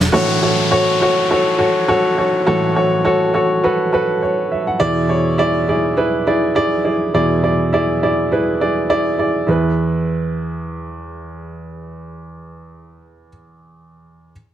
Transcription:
0.00 snare
0.12 A2 E3 F#4 A4 C#5, downlifter
0.42 F#4 A4 C#5
0.71 F#4 A4 C#5
1.01 F#4 A4 C#5
1.30 F#4 A4 C#5
1.58 F#4 A4 C#5
1.88 F#4 A4 C#5
2.17 F#4 A4 C#5
2.46 A2 E3 F#4 A4 C#5
2.75 F#4 A4 C#5
3.05 F#4 A4 C#5
3.34 F#4 A4 C#5
3.64 F#4 A4 B4
3.93 F#4 A4 B4
4.22 C#5
4.52 E5
4.67 F#5
4.79 E2 B2 E4 G#4 D5
5.08 E4 G#4 C#5
5.38 E4 G#4 D5
5.68 E4 G#4 D5
5.97 E4 G#4 B4
6.27 E4 G#4 D5
6.55 E4 G#4 D5
6.84 E4 G#4 D5
7.14 E2 B2 E4 G#4 D5
7.43 E4 G#4 D5
7.73 E4 G#4 D5
8.03 E4 G#4 D5
8.32 E4 G#4 B4
8.61 E4 G#4 D5
8.90 E4 G#4 D5
9.19 E4 G#4 D5
9.47 E2 E4 G#4 B4

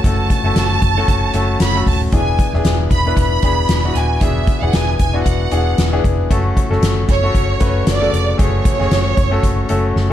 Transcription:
Already playing: A3 C#4 F#4 A4 B4
0.04 F#1 A3 C#4 F#4 A4 A5, kick, closed hi-hat
0.30 kick, closed hi-hat
0.44 F#1 A3 C#4 F#4 A4
0.55 F#1, snare, closed hi-hat
0.82 F#1, kick, closed hi-hat
0.97 A3 C#4 F#4 A4
1.08 F#1, kick, closed hi-hat
1.34 F#1 A3 C#4 F#4 A4, closed hi-hat
1.60 F#1 B5, snare, closed hi-hat
1.74 A3 C#4 F#4 A4
1.86 D#1 A5, kick, open hi-hat
2.12 E1 E3 B3 D4 E4 G#4 G#5, kick, closed hi-hat
2.39 kick, closed hi-hat
2.53 E1 B3 D4 E4 G#4, snare
2.65 E1, snare, closed hi-hat
2.91 E1 B5, kick, closed hi-hat
3.06 B3 D4 E4 B4
3.16 E1 B5, kick, closed hi-hat
3.42 E1 B3 D4 E4 G#4, kick, closed hi-hat
3.69 E1, snare, closed hi-hat
3.84 B3 D4 E4 F#4
3.95 D#1 G#5, closed hi-hat
4.20 E1 E3 B3 D4 E4 G#4 E5, kick, closed hi-hat
4.47 kick, closed hi-hat
4.61 E1 B3 D4 E4 G#4 F#5
4.72 E1 G#5, snare, closed hi-hat
4.98 E1 G#5, kick, closed hi-hat
5.13 B3 D4 E4 F#4
5.24 E1 F#5, kick, closed hi-hat
5.51 E1 B3 D4 E4 G#4, closed hi-hat
5.78 E1, snare, closed hi-hat
5.92 B3 D4 E4 G#4
6.04 F1, kick, closed hi-hat
6.30 F#1 A3 C#4 F#4 A4, kick, closed hi-hat
6.57 kick, closed hi-hat
6.70 F#1 A3 C#4 F#4 A4, snare
6.82 F#1, snare, closed hi-hat
7.08 F#1 C#5, kick, closed hi-hat
7.22 A3 C#4 F#4 A4
7.34 F#1, kick, closed hi-hat
7.60 F#1 A3 C#4 F#4 B4, kick, closed hi-hat
7.87 F#1 D5, snare, closed hi-hat
8.01 C#3 A3 F#4 A4
8.13 F1, closed hi-hat
8.38 F#1 A3 C#4 F#4 G#4 C#5, kick, closed hi-hat
8.65 kick, closed hi-hat
8.79 F#1 A3 C#4 F#4 G#4, snare
8.91 F#1, snare, closed hi-hat
9.17 F#1, kick, closed hi-hat
9.31 A3 C#4 F#4 A4
9.43 F#1, kick, closed hi-hat
9.69 F#1 A3 C#4 F#4 A4, closed hi-hat
9.96 F#1, snare

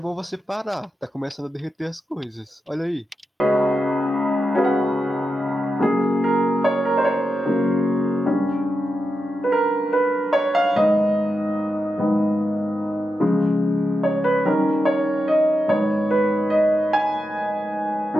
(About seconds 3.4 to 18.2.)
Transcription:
Already playing: C#2 C#3 C#4 F#4 G#4 B4
3.40 D#5
4.55 C#4 F#4 G#4 B4 F5
4.65 F#5
5.79 F#2 C#3 A#3 G#4
6.24 A#4
6.64 C#5
6.85 A#4
6.97 C5
7.04 C#5
7.45 F#2 C#3 A#3
8.26 G2 G3 C#4
9.44 B4
9.52 A#4
9.93 B4
10.33 C#5
10.55 F5
10.76 G#2 D#3 B3 D#5
11.98 G#2 D#3 B3
13.20 C#3 F3 G#3
14.03 C#5
14.24 B4
14.45 D#3 G3 C#4 A#4
14.85 C#5
15.28 D#5
15.68 G#2 D#3 B3 C#5
16.11 B4
16.50 D#5
16.93 G#5
18.14 B2 F#3 D#4

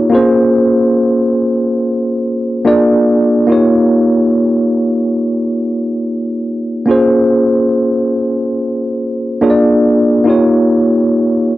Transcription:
Already playing: A#3 D#4 F4 G4 C#5
0.10 A#3 C4 F4 G#4
0.15 C#4 C5
2.65 A#3 D4 F4 G#4 D5
3.47 A#3 D#4 F4
3.51 G4 C#5
6.86 A#3 C#4 F4 G#4
6.91 C5
9.41 A#3 D4 F4 G#4 C#5
9.50 D5
10.24 A#3 D#4 F4
10.28 G4 C#5

